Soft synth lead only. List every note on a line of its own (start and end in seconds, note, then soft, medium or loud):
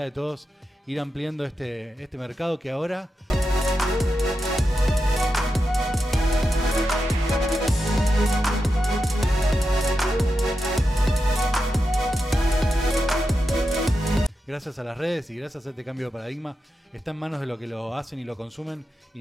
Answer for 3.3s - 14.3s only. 3.33 3.39 C#5 medium
3.42 3.49 C#5 medium
3.62 3.73 C#5 medium
3.91 4.30 A#4 loud
4.88 4.98 D#5 loud
5.16 5.27 F#5 medium
5.66 5.83 F#5 loud
5.85 5.95 F#5 medium
6.33 6.39 D#5 medium
6.43 6.49 D#5 medium
6.71 6.78 C#5 medium
6.82 6.87 C#5 medium
6.91 6.97 D#5 medium
7.01 7.07 D#5 medium
7.29 7.59 C#5 loud
7.97 8.07 D#5 loud
8.26 8.37 F#5 loud
8.75 8.92 F#5 medium
8.94 9.04 F#5 medium
9.42 9.50 D#5 medium
9.53 9.58 C#5 loud
9.62 9.68 C#5 medium
9.81 9.92 C#5 medium
10.11 10.49 A#4 loud
11.07 11.17 D#5 loud
11.36 11.47 F#5 medium
11.85 12.02 F#5 loud
12.04 12.14 F#5 medium
12.52 12.58 D#5 medium
12.62 12.68 D#5 medium
12.90 12.97 C#5 medium
13.01 13.07 C#5 medium
13.10 13.16 D#5 medium
13.20 13.26 D#5 medium
13.48 13.78 C#5 loud
14.17 14.27 D#5 loud